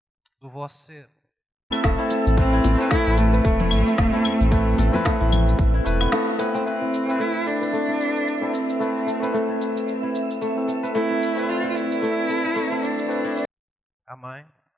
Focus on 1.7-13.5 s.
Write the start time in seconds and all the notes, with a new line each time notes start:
Already playing: A3 C4 E4 A4 B4 E5 B5 A6
1.72 B4, cabasa, claves
1.84 E1 A3, kick, snare, cabasa
1.98 A3 C4 E4 A4
2.10 closed hi-hat, high bongo, cabasa
2.26 A1, cabasa
2.37 A3 C4 E4 B4, kick, cabasa
2.53 E4
2.64 A1, closed hi-hat, high bongo, high conga, cabasa
2.78 A3 C4 E4, high bongo, cabasa
2.82 B4
2.91 A3 E4, kick, snare, cabasa
3.06 A1
3.17 A3 A4, closed hi-hat, cabasa
3.33 B4, cabasa
3.44 E1 A3, kick, cabasa
3.60 E4, low conga
3.71 A1, closed hi-hat, cabasa, claves
3.86 high bongo, cabasa
3.98 E1, kick, snare, cabasa
4.12 A3 C4 E4 A4, high bongo, high conga
4.25 closed hi-hat, high conga, cabasa, claves
4.40 A1, cabasa
4.51 A3 C4 E4 B4, kick, cabasa
4.77 A1 A4, closed hi-hat, high bongo, high conga, cabasa
4.92 A3 C4 E4 B4, high bongo, high conga, low conga, cabasa
5.05 A3, kick, snare, cabasa
5.20 A1 E4, high conga
5.32 closed hi-hat, low conga, cabasa, claves
5.49 cabasa
5.59 A1, kick, cabasa
5.74 E4
5.85 E1 A3 E4 B4, closed hi-hat, cabasa
6.01 B3, snare, cabasa, claves
6.12 A3, snare, cabasa
6.38 A3 B3 C4 E4 B4, closed hi-hat, high bongo, cabasa
6.54 C4, cabasa
6.65 A3 C4 E4 A4 B4 E5, cabasa
6.81 E4
6.94 cabasa
7.07 A3 C4 E4, cabasa
7.11 B4
7.19 A3 E4, cabasa
7.46 D4 A4, cabasa
7.61 B4, cabasa
7.73 A3, cabasa
7.88 E4
8.01 cabasa
8.16 cabasa
8.28 cabasa
8.41 A3 C4 E4 A4
8.53 C4, cabasa
8.70 cabasa
8.79 A3 C4 E4 B4, cabasa
9.07 A4, cabasa
9.20 A3 C4 E4 B4, cabasa
9.24 B4
9.34 A3, cabasa
9.49 E4
9.62 cabasa
9.77 cabasa
9.88 cabasa
10.03 E4
10.15 cabasa
10.31 cabasa
10.41 A3, cabasa
10.56 A3 C4 E4 A4
10.68 A4, cabasa
10.83 B4, cabasa
10.94 A3 C4 E4 B4 D5, cabasa
11.10 E4
11.23 cabasa
11.35 A3 C4 E4 B4, cabasa
11.49 F4, cabasa
11.64 E4
11.69 F4
11.75 E4, cabasa
11.92 cabasa
12.02 A3, cabasa
12.29 A4, cabasa
12.44 B4, cabasa
12.56 A3, cabasa
12.70 A3 C4 E4 A4
12.82 D4, cabasa
12.99 cabasa
13.08 A3 C4 E4 B4, cabasa
13.24 E4
13.37 cabasa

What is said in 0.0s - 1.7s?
do vosso ser.